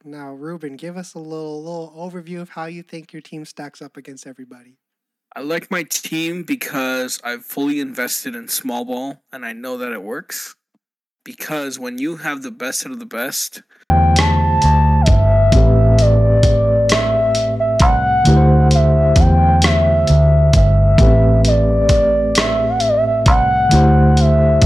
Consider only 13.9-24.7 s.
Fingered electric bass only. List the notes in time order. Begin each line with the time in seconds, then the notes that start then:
Already playing: E2
14.64 D2
15.08 G1
15.53 A1
17.81 C2
18.27 D2
19.17 E2
20.10 D2
20.55 G1
20.99 A1
23.27 C2
23.73 D2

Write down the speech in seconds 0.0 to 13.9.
Now, Ruben, give us a little little overview of how you think your team stacks up against everybody. I like my team because I've fully invested in small ball and I know that it works. Because when you have the best of the best